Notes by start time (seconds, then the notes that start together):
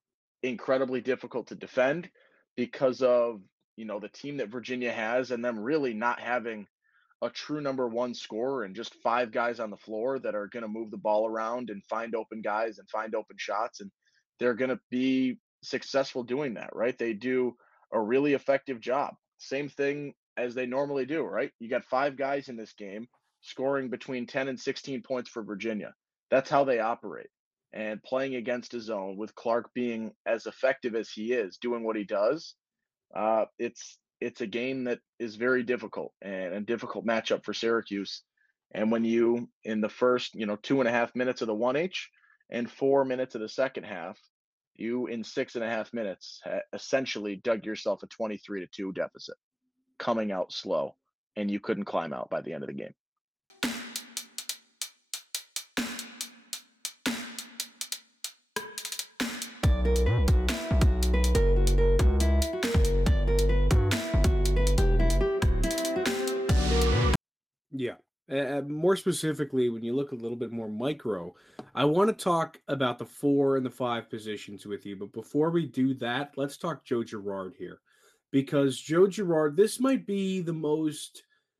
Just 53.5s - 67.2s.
53.63 finger snap, snare, closed hi-hat
53.96 closed hi-hat
54.17 closed hi-hat
54.38 closed hi-hat
54.49 closed hi-hat
54.82 closed hi-hat
55.14 closed hi-hat
55.35 closed hi-hat
55.56 closed hi-hat
55.78 finger snap, snare
55.99 closed hi-hat
56.21 closed hi-hat
56.53 closed hi-hat
56.85 closed hi-hat
57.06 finger snap, snare, closed hi-hat
57.39 closed hi-hat
57.60 closed hi-hat
57.81 closed hi-hat
57.92 closed hi-hat
58.24 closed hi-hat
58.56 cross-stick, closed hi-hat
58.78 closed hi-hat
58.85 closed hi-hat
58.92 closed hi-hat
58.99 closed hi-hat
59.21 finger snap, snare
59.42 closed hi-hat
59.63 B1 D5, kick, closed hi-hat
59.85 A#4
59.96 closed hi-hat
60.06 B2 B4
60.17 B1
60.28 B1 F#4, kick, closed hi-hat
60.49 E4, finger snap, snare, closed hi-hat
60.71 B1
60.81 B1 F#4, kick, closed hi-hat
61.03 closed hi-hat
61.14 B4
61.24 closed hi-hat
61.35 F#1 A#4, closed hi-hat
61.56 F#4
61.67 closed hi-hat
61.78 A#4
61.99 C#2 F#4, kick, closed hi-hat
62.20 E4, closed hi-hat
62.42 closed hi-hat
62.53 F#4
62.63 A#4, finger snap, snare
62.74 F#1, kick
62.85 closed hi-hat
63.06 G1 D5, kick, closed hi-hat
63.27 A#4
63.39 closed hi-hat
63.49 B4
63.71 G2 F#4, kick, closed hi-hat
63.92 E4, finger snap, snare, closed hi-hat
64.13 G1
64.24 G1 F#4, kick, closed hi-hat
64.45 closed hi-hat
64.56 B4
64.67 closed hi-hat
64.78 E1 G4, closed hi-hat, swell
64.99 E4
65.10 F#1, closed hi-hat
65.21 G4
65.42 D1 F#4, kick, cross-stick, closed hi-hat
65.64 E4, closed hi-hat
65.71 closed hi-hat
65.78 closed hi-hat
65.85 closed hi-hat
65.96 F#4
66.06 G4, finger snap, snare
66.28 closed hi-hat
66.48 B1 D3 F#3 B3 F#4 B4 D5 F#5 D6, kick, closed hi-hat, crash, downlifter
66.71 A#4
66.82 closed hi-hat
66.92 B2 B4
67.03 B1
67.12 D3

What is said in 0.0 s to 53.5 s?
incredibly difficult to defend because of you know the team that Virginia has and them really not having a true number one scorer and just five guys on the floor that are going to move the ball around and find open guys and find open shots and they're going to be successful doing that right? They do a really effective job. Same thing as they normally do right? You got five guys in this game scoring between 10 and 16 points for Virginia. That's how they operate. And playing against a zone with Clark being as effective as he is doing what he does uh, it's it's a game that is very difficult and a difficult matchup for Syracuse. And when you in the first, you know, two and a half minutes of the one H and four minutes of the second half, you in six and a half minutes essentially dug yourself a 23 to 2 deficit coming out slow and you couldn't climb out by the end of the game